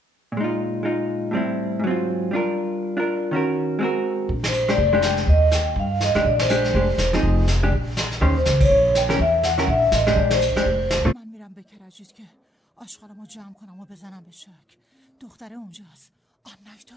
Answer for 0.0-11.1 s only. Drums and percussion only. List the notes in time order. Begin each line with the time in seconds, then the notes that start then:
4.29 brush sweep, kick
4.44 snare, ride
4.53 hi-hat pedal
4.68 snare
4.78 brush sweep, kick
5.02 snare, hi-hat pedal
5.17 snare
5.26 brush sweep, kick
5.51 snare, hi-hat pedal
5.76 brush sweep, kick
6.00 snare, hi-hat pedal
6.15 snare
6.25 brush sweep, kick
6.39 snare, ride
6.49 hi-hat pedal
6.64 snare
6.74 brush sweep, kick
6.98 snare, hi-hat pedal
7.13 snare
7.23 brush sweep, kick
7.48 snare, hi-hat pedal
7.72 brush sweep, kick
7.97 snare, hi-hat pedal
8.11 snare
8.21 brush sweep, kick
8.45 snare, hi-hat pedal
8.60 kick, ride
8.71 brush sweep
8.95 snare, hi-hat pedal
9.10 snare
9.19 brush sweep, kick
9.43 snare, hi-hat pedal
9.58 snare
9.68 brush sweep, kick
9.92 snare, hi-hat pedal
10.06 snare
10.16 brush sweep, kick
10.30 snare, ride
10.41 hi-hat pedal
10.56 snare
10.66 brush sweep, kick
10.90 snare, hi-hat pedal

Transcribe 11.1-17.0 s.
من میرم به کرجیت که آشغالمو جمع کنم و بزنم به شک دختره اونجاست. آن نایتا